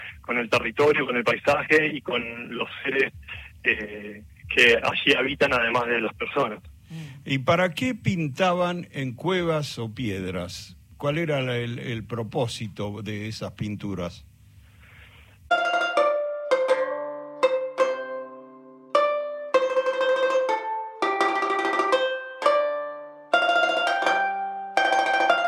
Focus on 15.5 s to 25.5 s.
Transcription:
pipa
15.51 F5
15.58 F5
15.65 F5
15.73 F5
15.81 F5
15.97 D5
16.51 C5
16.68 D3 C5
16.90 D5
17.43 C5
17.78 C3 C5
18.95 D5
19.54 C5
19.62 C5
19.70 C5
19.76 C5
19.86 C5
19.93 C5
20.01 C5
20.09 C5
20.16 C5
20.23 C5
20.30 C5
20.49 A4
21.02 G4
21.21 G4
21.28 G4
21.35 G4
21.42 G4
21.50 G4
21.59 G4
21.65 G4
21.73 G4
21.79 G4
21.92 C5
22.42 D3 D5
23.33 F5
23.42 F5
23.49 F5
23.55 F5
23.63 F5
23.69 F5
23.77 F5
23.87 G5
24.02 G3
24.06 G5
24.77 G5
24.85 G5
24.92 G5
24.99 G5
25.06 G5
25.13 G5
25.20 G5
25.30 F5
25.38 F5
25.44 F5

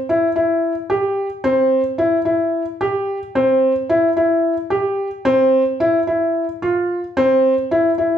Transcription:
felt piano
0.09 E4
0.36 E4
0.90 G4
1.44 C4
1.98 E4
2.25 E4
2.81 G4
3.35 C4
3.90 E4
4.17 E4
4.70 G4
5.25 C4
5.80 E4
6.07 E4
6.62 F4
7.17 C4
7.71 E4
7.98 E4

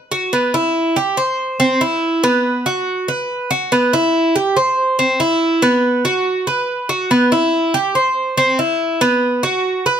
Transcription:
cuban tres
0.12 F#4
0.33 B3
0.54 E4
0.96 G4
1.17 C5
1.60 C4
1.81 E4
2.24 B3
2.66 F#4
3.08 B4
3.51 F#4
3.72 B3
3.93 E4
4.36 G4
4.56 C5
4.99 C4
5.20 E4
5.62 B3
6.05 F#4
6.47 B4
6.89 F#4
7.11 B3
7.32 E4
7.74 G4
7.95 C5
8.37 C4
8.59 E4
9.01 B3
9.43 F#4
9.86 B4

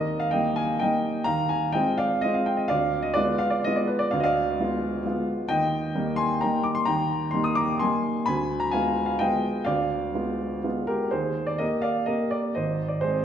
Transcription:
grand piano
Already playing: D#2 A#4 D#5
0.20 F5
0.31 G3 A#3 D#4 D#5 G5
0.56 F5 G#5
0.79 G3 A#3 D#4 D#5 G5
1.24 D#2 F5 A#5
1.49 F5 G#5
1.72 G#3 C4 F4 D#5 G5
1.98 D5 F5
2.21 G#3 C4 F4 D#5
2.34 F5
2.46 G5
2.57 D#5
2.68 D2 D5 F5
3.02 D#5
3.14 G#3 B3 F4 B4 D5
3.38 F5
3.50 D5
3.64 G#3 B3 F4 D#5
3.76 D5
3.87 B4
3.99 D5
4.11 D2 F5
4.20 D#5 F5
4.25 D5
4.59 G#3 B3 F4
5.05 G#3 B3 F4
5.49 D#2 D#5 G5
5.95 G3 A#3 D#4
6.16 G#5 C6
6.41 G3 A#3 D#4 G5 A#5
6.64 D6
6.75 C6
6.85 D#2 G5 A#5
7.31 G3 A#3 D#4 C6
7.44 D#6
7.55 A#5 D6
7.79 G3 A#3 D#4 G#5 C6
8.26 D2 G#5 B5
8.60 A#5
8.71 G#3 B3 F4 F5 G#5
9.06 F5
9.19 G#3 B3 F4 D#5 G5
9.64 D2 D5 F5
10.14 G#3 B3 F4
10.64 G#3 B3 F4
10.87 G4 A#4
11.11 D#2 G#4 C5
11.47 D5
11.58 A#3 G4 A#4 D#5
11.82 D5 F5
12.06 A#3 G4 A#4 D#5
12.31 A#4 D5
12.55 G#1 C5 D#5
12.88 D5
13.01 G#3 C4 G#4 C5

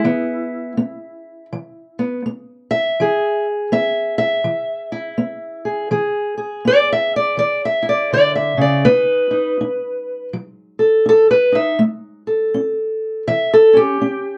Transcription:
steel-string acoustic guitar
Already playing: E4
0.04 E3 B3
0.77 B3
1.53 E3
1.99 B3
2.26 B3
2.71 E5
3.00 E3 G#4
3.72 B3 E5
4.18 E5
4.44 E3
4.92 E4
5.18 B3
5.65 G#4
5.91 E3 G#4
6.38 G#4
6.65 B3 D5
6.92 E5
7.16 D5
7.37 E3 D5
7.65 E5
7.83 E4
7.89 D5
8.13 D3 D5
8.35 E5
8.57 C#3 D5
8.85 B3 D#4 B4
9.31 D#4
9.61 D#4
10.33 F#3
10.79 A4
11.06 D#4 A4
11.31 B4
11.52 D#4 E5
11.79 A3
12.27 A4
12.54 C#4
13.28 E3 E5
13.54 A4
13.73 C#4 G4
14.02 C#4

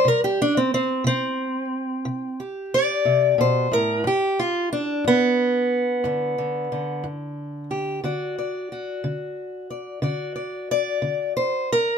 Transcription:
steel-string acoustic guitar
Already playing: G3
0.05 C3 A#4
0.24 G4
0.42 D4
0.57 C4
0.74 C4
1.04 C3 C4
2.05 C3
2.40 G4
2.74 D5
3.05 C3
3.38 B2 C5
3.72 A2 A#4
4.04 G2 G4
4.39 F4
4.73 D4
5.04 G2 B3
6.04 G2 D3
6.38 D3
6.72 D3
7.04 G2
7.71 G4
8.04 D3 F#4 D5
8.38 D5
8.72 F#4
9.04 D3
9.70 D5
10.02 D3 F#4 D5
10.36 D5
10.71 D5
11.02 D3
11.37 C5
11.72 A#4

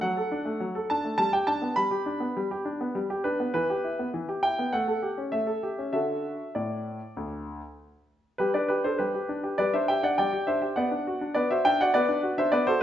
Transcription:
grand piano
0.01 F#3 F#5
0.17 A4
0.32 D4
0.45 A3
0.60 F#3
0.75 A4
0.90 D4 A5
1.05 A3
1.18 G3 A5
1.33 G4 G5
1.47 D4 A5
1.62 B3
1.76 G3 B5
1.91 G4
2.06 D4
2.20 B3
2.37 G3
2.51 G4
2.65 D4
2.81 B3
2.95 G3
3.10 G4
3.24 D4 B4
3.40 B3
3.54 E3 B4
3.70 G4
3.84 E4
3.99 B3
4.14 E3
4.29 G4
4.43 E4 G5
4.59 B3
4.73 A3 F#5
4.88 A4
5.03 G4
5.18 C#4
5.32 A3 E5
5.47 A4
5.63 G4
5.79 C#4
5.93 D3 F#4 A4 E5
6.55 A2 D5
7.17 D2
8.38 G3 G4 B4
8.54 D4 B4 D5
8.68 G4 B4
8.84 D4 A4 C5
8.98 G3 G4 B4
9.14 G4
9.29 D4
9.44 G4
9.58 G3 B4 D5
9.74 D4 C5 E5
9.88 G4 E5 G5
10.03 D4 D5 F#5
10.18 G3 D5 G5
10.33 G4
10.47 D4 C5 E5
10.62 G4
10.76 B3 D5 F#5
10.91 D4
11.07 F#4
11.21 D4
11.34 B3 B4 D5
11.51 F#4 C5 E5
11.65 D4 E5 G5
11.81 F#4 D5 F#5
11.94 B3 B4 D5
12.09 D4
12.23 F#4
12.38 D4 C5 E5
12.52 B3 B4 D5
12.67 F#4 A4 C5

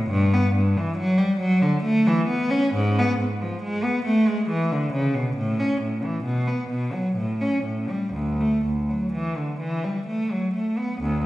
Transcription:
cello
0.10 G2
0.33 B3
0.55 G2
0.77 E3
0.97 F#3
1.18 G3
1.40 F#3
1.62 D3
1.83 A3
2.07 E3
2.28 B3
2.50 C#4
2.74 G#2
2.99 B3
3.20 G#2
3.41 F3
3.62 G#3
3.83 B3
4.05 A3
4.27 G#3
4.49 E3
4.72 D3
4.93 C#3
5.14 B2
5.36 A2
5.59 C#4
5.81 A2
6.04 E3
6.24 B2
6.47 B3
6.70 B2
6.93 F#3
7.16 A2
7.41 C#4
7.64 A2
7.89 G3
8.13 D2
8.40 A3
8.66 D2
8.89 F#3
9.12 E3
9.37 D3
9.60 E3
9.84 G3
10.07 A3
10.32 F#3
10.54 A3
10.78 B3
11.01 D2

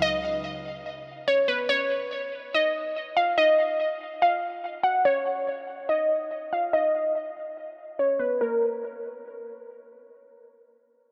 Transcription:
synth pluck
0.02 D#5
1.28 C#5
1.48 B4
1.69 C#5
2.54 D#5
3.17 F5
3.38 D#5
4.22 F5
4.83 F#5
5.05 C#5
5.89 D#5
6.53 F5
6.73 D#5
7.99 C#5
8.19 B4
8.41 A#4

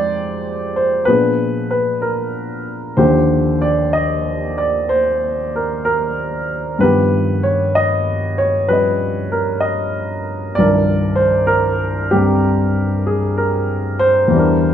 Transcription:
grand piano
Already playing: F2 F3 G#3 D#4 G4 C5 D5
0.76 C5
1.05 A#2 F3 B3 D4 G#4 B4
1.71 B4
2.02 A#4
2.97 D#2 D3 D#3 F3 G4 C5
3.62 D5
3.93 D#5
4.58 D5
4.89 C5
5.56 A#4
5.85 A#4
6.79 G2 D#3 F3 B3 B4
6.84 G4
7.43 C#5
7.75 D#5
8.38 C#5
8.68 F3 G3 C#4 B4
8.73 D#5
9.32 A#4
9.61 D#5
10.55 C2 G2 D#3 F3 D5
10.60 D4 A#4
11.16 C5
11.47 A#4
12.11 G2 D3 C4 G4
12.17 G5
13.07 G#4
13.37 A#4
13.99 C5
14.28 E2 E3
14.34 G3 D4
14.39 A#4

